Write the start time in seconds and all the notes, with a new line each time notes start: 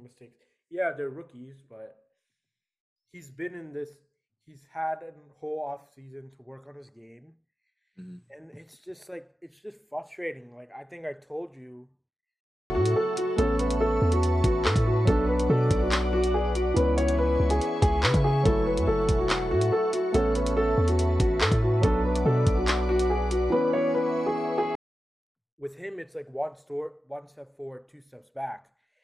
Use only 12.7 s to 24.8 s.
Already playing: F#3 A3 E4 A4 E5 F#5 C#6
12.75 A2 F#4
12.86 closed hi-hat
12.96 A4
13.17 F#4, closed hi-hat
13.36 A1 A3 B3 A4 B4 A5 C#6, closed hi-hat
13.41 C#4
13.59 B4, closed hi-hat
13.70 closed hi-hat
13.81 A4
14.02 E2
14.12 F#4, closed hi-hat
14.23 closed hi-hat
14.44 A1 F#4, kick, closed hi-hat
14.65 A2 A4, clap
14.76 A2, kick, closed hi-hat
14.86 F#4
15.05 B1 F#3 B3 A4 D5 F#5 D6, kick, closed hi-hat
15.10 D4
15.28 B4
15.39 closed hi-hat
15.50 B2 A4
15.71 B1, kick, closed hi-hat
15.81 F#4
15.92 clap, closed hi-hat
16.13 F#4
16.24 closed hi-hat
16.34 G#4
16.55 F#4, closed hi-hat
16.74 C#2 E3 B3 B4 E5 G#5 C#6, closed hi-hat
16.78 C#4
16.97 C#5, closed hi-hat
17.08 closed hi-hat
17.18 B4
17.40 C#2
17.50 G#4, closed hi-hat
17.61 closed hi-hat
17.82 C#2 G#4, kick, closed hi-hat
18.03 C#3 B4, clap
18.14 C#3, kick, closed hi-hat
18.24 G#4
18.43 F#1 F#3 A3 A4 F#5, kick, closed hi-hat
18.48 E4
18.66 B4
18.77 F#2, closed hi-hat
18.87 F#1 A4
19.09 E1, kick, closed hi-hat
19.19 F#4
19.30 clap, closed hi-hat
19.51 A2 F#4
19.62 closed hi-hat
19.72 A4
19.93 F#4, closed hi-hat
20.12 A1 A3 B3 A4 B4 A5, closed hi-hat
20.17 C#4
20.35 B4, closed hi-hat
20.47 closed hi-hat
20.57 A4
20.78 E2
20.88 F#4, closed hi-hat
20.99 closed hi-hat
21.20 A1 F#4, kick, closed hi-hat
21.41 A2 A4, clap
21.52 A2, kick, closed hi-hat
21.63 F#4
21.81 B1 F#3 B3 A4 D5 F#5 D6, kick, closed hi-hat
21.86 D4
22.05 B4
22.15 closed hi-hat
22.26 B2 A4
22.47 B1, kick, closed hi-hat
22.57 F#4
22.68 clap, closed hi-hat
22.89 F#4
22.99 closed hi-hat
23.10 G#4
23.31 F#4, closed hi-hat
23.50 E3 B3 B4 E5 G#5 C#6
23.55 C#4
23.73 C#5
23.94 B4
24.26 G#4
24.58 G#4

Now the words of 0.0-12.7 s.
mistakes. Yeah, they're rookies, but he's been in this. He's had a whole off season to work on his game Mm-hmm. And it's just like it's just frustrating. Like I think I told you